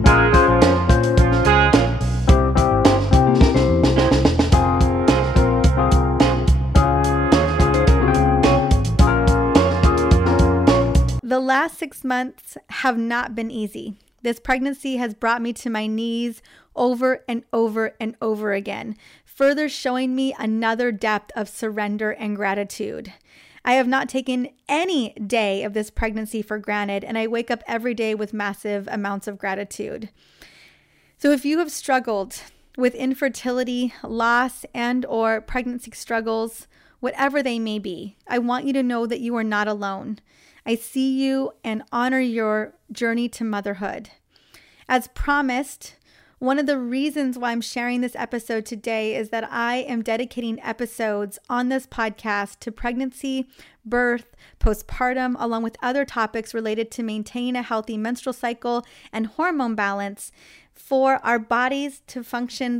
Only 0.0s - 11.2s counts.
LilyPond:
<<
  \new Staff \with { instrumentName = "Clean electric guitar" } { \time 4/4 \key f \minor \tempo 4 = 107 r4 <des' f' bes'>8 r4. <des' f' bes'>8 r8 | r4 <e' g' c''>8 r4. <e' g' c''>8 r8 | r4 <f' aes' c''>8 r4. <f' aes' c''>8 r8 | r4 <f' aes' des''>8 r4. <f' aes' des''>8 r8 |
r4 <f' bes' des''>8 r4. <f' bes' des''>8 r8 | }
  \new Staff \with { instrumentName = "Clean electric guitar" } { \time 4/4 \key f \minor r1 | r4. r16 <bes g'>16 bes'16 <e' c''>4. r16 | r1 | r4. r16 <ees' c''>16 <des' bes'>16 <c' aes'>4. r16 |
r1 | }
  \new Staff \with { instrumentName = "Tine electric piano" } { \time 4/4 \key f \minor <des' f' bes'>16 r16 <des' f' c''>8. r16 <des' f' c''>4~ <des' f' c''>16 r4 r16 | <c' e' g'>16 r16 <c' e' g'>8. r16 <c' e' g'>4~ <c' e' g'>16 r4 r16 | <c' f' aes'>4 r8 <c' f' bes'>8 r16 <c' f' aes'>4~ <c' f' aes'>16 r8 | <des' e' f' aes'>4 r8 <des' f' aes'>8 r16 <des f' ges' g''>4~ <des f' ges' g''>16 r8 |
<des' f' aes' bes'>4 r8 <des' f' aes'>8 r16 <c' des' f' bes'>4~ <c' des' f' bes'>16 r8 | }
  \new Staff \with { instrumentName = "Horn section" } { \time 4/4 \key f \minor <aes aes'>8. <f f'>8. r8 <f f'>8 <aes aes'>8 r4 | r1 | <f c' bes'>2.~ <f c' bes'>8 r8 | <des f aes'>2.~ <des f aes'>8 r8 |
<des bes f'>2.~ <des bes f'>8 r8 | }
  \new Staff \with { instrumentName = "Fingered electric bass" } { \clef bass \time 4/4 \key f \minor bes,,8 r16 bes,,16 f,8 bes,8 bes,,8 des,8 bes,,8 b,,8 | c,8. aes,,16 g,,8 c8 r16 c,16 e,16 c,8 c,16 e,,8 | f,,4 c,8 bes,,8 c,8 c,8 b,,8 c,8 | des,4 ees,8 des,8 c,8 des,8 c,16 r16 aes,,16 a,,16 |
bes,,4 f,8 ees,8 f,8 f,8 bes,,8 b,,8 | }
  \new DrumStaff \with { instrumentName = "Drums" } \drummode { \time 4/4 <hh bd>8 <hh bd>8 <hh sn>8 <hh bd>16 hh16 <hh bd>16 sn16 hh8 <hh sn>8 hho8 | <hh bd>8 <hh bd>8 <hh sn>16 sn16 <hh bd>8 <bd sn>16 sn8 sn16 sn16 sn16 sn16 sn16 | <hh bd>8 <hh bd>8 <hh sn>16 sn16 <hh bd>8 <hh bd>8 <hh bd>8 <hh sn>8 <hh bd>8 | <hh bd>8 hh8 <hh sn>16 sn16 <hh bd>16 hh16 <hh bd>8 hh8 <hh sn>8 <hh bd>16 hh16 |
<hh bd>8 <hh bd>8 <hh sn>16 sn16 <hh bd>16 hh16 <hh bd>16 sn16 <hh bd>8 <hh sn>8 <hh bd>16 hh16 | }
>>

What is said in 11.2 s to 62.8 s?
the last six months have not been easy. This pregnancy has brought me to my knees over and over and over again, further showing me another depth of surrender and gratitude. I have not taken any day of this pregnancy for granted, and I wake up every day with massive amounts of gratitude. So, if you have struggled with infertility, loss, and or pregnancy struggles, whatever they may be. I want you to know that you are not alone. I see you and honor your journey to motherhood. As promised, one of the reasons why I'm sharing this episode today is that I am dedicating episodes on this podcast to pregnancy, birth, postpartum, along with other topics related to maintaining a healthy menstrual cycle and hormone balance for our bodies to function